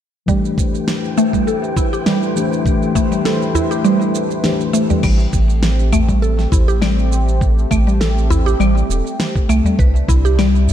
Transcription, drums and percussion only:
0.28 kick loud
0.28 shaker soft
0.45 shaker soft
0.58 kick medium
0.58 shaker medium
0.75 shaker soft
0.88 snare medium
0.88 shaker soft
1.05 shaker soft
1.18 shaker medium
1.33 kick soft
1.33 shaker soft
1.48 shaker soft
1.64 shaker soft
1.77 kick loud
1.77 shaker medium
1.93 shaker soft
2.06 snare medium
2.06 shaker soft
2.23 shaker soft
2.37 shaker medium
2.53 shaker soft
2.66 kick loud
2.66 shaker soft
2.83 shaker soft
2.95 kick medium
2.95 shaker medium
3.12 shaker soft
3.25 snare medium
3.25 shaker soft
3.42 shaker soft
3.55 udu medium
3.55 shaker medium
3.72 shaker soft
3.85 shaker soft
4.01 shaker soft
4.15 shaker medium
4.31 shaker soft
4.44 snare medium
4.44 shaker soft
4.61 shaker soft
4.74 shaker medium
4.90 udu medium
4.90 shaker soft
5.03 kick loud
5.03 crash medium
5.03 claves medium
5.03 shaker soft
5.20 shaker soft
5.33 kick medium
5.33 shaker medium
5.50 shaker soft
5.63 snare loud
5.63 shaker soft
5.79 shaker soft
5.92 udu medium
5.92 claves medium
5.92 shaker medium
6.09 kick medium
6.09 shaker soft
6.23 shaker soft
6.39 snare soft
6.39 shaker soft
6.51 kick medium
6.51 udu medium
6.51 shaker medium
6.69 shaker soft
6.82 snare medium
6.82 claves medium
6.82 shaker soft
6.99 shaker soft
7.12 shaker medium
7.29 shaker soft
7.41 kick loud
7.41 shaker soft
7.58 shaker soft
7.71 kick loud
7.71 claves medium
7.71 shaker medium
7.88 shaker soft
8.01 snare loud
8.01 shaker soft
8.18 shaker soft
8.30 udu medium
8.30 shaker medium
8.48 shaker soft
8.60 claves medium
8.60 shaker soft
8.77 shaker soft
8.91 shaker medium
9.07 shaker soft
9.20 snare medium
9.20 shaker soft
9.36 kick loud
9.36 shaker soft
9.49 claves medium
9.49 shaker medium
9.64 udu medium
9.64 shaker soft
9.79 kick loud
9.79 shaker soft
9.96 shaker soft
10.08 kick medium
10.08 shaker medium
10.26 shaker soft
10.39 snare loud
10.39 claves medium
10.39 shaker soft
10.55 shaker soft
10.68 udu medium
10.68 shaker medium

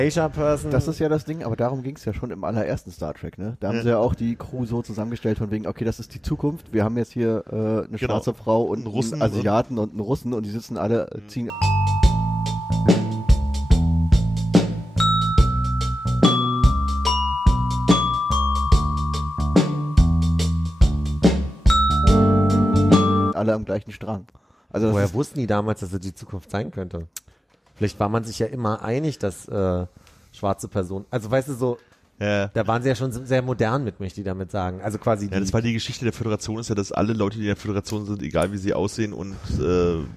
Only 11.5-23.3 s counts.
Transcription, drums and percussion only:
11.63 closed hi-hat medium
11.87 closed hi-hat soft
12.03 kick loud
12.03 closed hi-hat loud
12.46 closed hi-hat medium
12.72 closed hi-hat soft
12.88 snare loud
12.88 closed hi-hat medium
13.11 closed hi-hat soft
13.29 kick medium
13.29 closed hi-hat medium
13.54 closed hi-hat medium
13.71 kick medium
13.71 closed hi-hat medium
14.12 kick medium
14.12 closed hi-hat medium
14.37 closed hi-hat soft
14.54 snare loud
14.54 closed hi-hat medium
14.98 closed hi-hat medium
15.21 closed hi-hat soft
15.38 kick loud
15.38 closed hi-hat medium
15.64 closed hi-hat soft
15.81 closed hi-hat medium
16.07 closed hi-hat soft
16.23 snare loud
16.23 closed hi-hat medium
16.64 kick medium
16.64 closed hi-hat medium
16.88 closed hi-hat medium
17.05 closed hi-hat loud
17.47 kick medium
17.47 closed hi-hat medium
17.71 closed hi-hat soft
17.88 snare medium
17.88 closed hi-hat medium
18.14 closed hi-hat soft
18.31 closed hi-hat medium
18.55 closed hi-hat medium
18.72 kick loud
18.72 closed hi-hat loud
18.97 closed hi-hat soft
19.14 closed hi-hat medium
19.40 closed hi-hat soft
19.56 snare loud
19.56 closed hi-hat medium
19.97 kick medium
19.97 closed hi-hat medium
20.22 closed hi-hat medium
20.39 closed hi-hat loud
20.65 closed hi-hat soft
20.81 kick medium
20.81 closed hi-hat medium
21.05 closed hi-hat soft
21.23 snare loud
21.23 closed hi-hat medium
21.66 kick medium
21.66 closed hi-hat medium
21.91 closed hi-hat soft
22.07 kick medium
22.07 closed hi-hat loud
22.50 closed hi-hat medium
22.76 closed hi-hat soft
22.92 snare loud
22.92 closed hi-hat medium

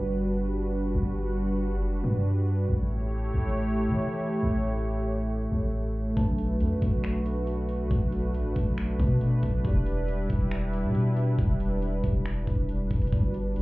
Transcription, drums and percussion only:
6.17 kick loud
6.17 closed hi-hat medium
6.38 closed hi-hat medium
6.60 closed hi-hat medium
6.82 kick medium
6.82 closed hi-hat medium
7.04 finger snap loud
7.04 closed hi-hat medium
7.26 closed hi-hat medium
7.47 closed hi-hat medium
7.69 closed hi-hat medium
7.91 kick loud
7.91 closed hi-hat medium
8.12 closed hi-hat medium
8.34 closed hi-hat medium
8.56 kick medium
8.56 closed hi-hat medium
8.78 finger snap loud
8.78 closed hi-hat medium
9.00 kick medium
9.00 closed hi-hat medium
9.21 closed hi-hat medium
9.43 kick loud
9.43 closed hi-hat medium
9.65 kick loud
9.65 closed hi-hat medium
9.86 closed hi-hat medium
10.08 closed hi-hat medium
10.30 kick medium
10.30 closed hi-hat medium
10.51 finger snap loud
10.51 closed hi-hat medium
10.73 closed hi-hat medium
10.95 closed hi-hat medium
11.17 closed hi-hat medium
11.39 kick loud
11.39 closed hi-hat medium
11.60 closed hi-hat medium
11.82 closed hi-hat medium
12.04 kick medium
12.04 closed hi-hat medium
12.26 finger snap loud
12.26 closed hi-hat medium
12.47 kick medium
12.47 closed hi-hat medium
12.69 closed hi-hat medium
12.91 kick loud
12.91 closed hi-hat soft
12.96 closed hi-hat medium
13.02 closed hi-hat medium
13.07 closed hi-hat medium
13.12 kick loud
13.12 closed hi-hat medium
13.34 closed hi-hat medium
13.56 closed hi-hat medium

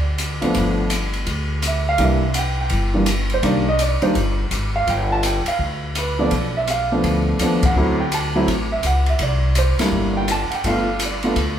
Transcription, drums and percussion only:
0.18 hi-hat pedal soft
0.18 ride medium
0.42 ride soft
0.54 kick soft
0.54 ride medium
0.90 hi-hat pedal medium
0.90 ride medium
1.13 ride soft
1.26 kick soft
1.26 ride medium
1.62 hi-hat pedal medium
1.62 ride medium
1.98 kick soft
1.98 ride medium
2.34 hi-hat pedal medium
2.34 ride medium
2.69 kick soft
2.69 ride medium
3.06 hi-hat pedal medium
3.06 ride medium
3.30 ride soft
3.43 kick soft
3.43 ride medium
3.79 hi-hat pedal medium
3.79 ride medium
4.02 ride soft
4.15 kick soft
4.15 ride medium
4.51 hi-hat pedal medium
4.51 ride medium
4.87 kick soft
4.87 ride medium
5.23 hi-hat pedal medium
5.23 ride medium
5.46 ride medium
5.59 kick soft
5.95 hi-hat pedal soft
5.95 ride medium
6.31 kick soft
6.31 ride medium
6.67 hi-hat pedal medium
6.67 ride medium
7.04 kick soft
7.04 ride medium
7.39 hi-hat pedal medium
7.39 ride medium
7.63 kick medium
7.63 ride medium
8.12 hi-hat pedal soft
8.12 ride medium
8.48 kick soft
8.48 ride medium
8.83 hi-hat pedal soft
8.83 ride medium
9.06 ride soft
9.19 kick soft
9.19 ride medium
9.55 hi-hat pedal medium
9.55 ride medium
9.79 snare soft
9.79 ride medium
9.92 kick soft
10.28 hi-hat pedal soft
10.28 ride medium
10.51 ride soft
10.64 kick soft
10.64 ride medium
10.99 hi-hat pedal medium
10.99 ride medium
11.23 ride soft
11.36 kick soft
11.36 ride medium

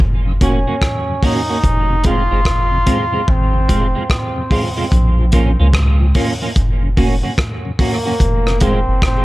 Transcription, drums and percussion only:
0.00 kick loud
0.41 kick medium
0.41 closed hi-hat medium
0.82 kick loud
0.82 cross-stick loud
1.23 kick loud
1.23 open hi-hat medium
1.63 kick loud
1.63 hi-hat pedal medium
2.04 kick medium
2.04 closed hi-hat medium
2.45 kick loud
2.45 cross-stick loud
2.87 kick medium
2.87 closed hi-hat medium
3.28 kick loud
3.69 kick medium
3.69 closed hi-hat medium
4.10 kick loud
4.10 cross-stick loud
4.51 kick loud
4.51 open hi-hat medium
4.92 kick loud
4.92 hi-hat pedal medium
5.32 kick medium
5.32 closed hi-hat medium
5.73 kick loud
5.73 cross-stick loud
6.15 kick medium
6.15 open hi-hat medium
6.55 kick loud
6.55 hi-hat pedal medium
6.97 kick medium
6.97 open hi-hat soft
7.38 kick loud
7.38 cross-stick loud
7.38 hi-hat pedal medium
7.79 kick loud
7.79 open hi-hat medium
8.20 kick loud
8.20 hi-hat pedal medium
8.47 cross-stick medium
8.60 kick medium
8.60 closed hi-hat medium
9.02 kick loud
9.02 cross-stick loud

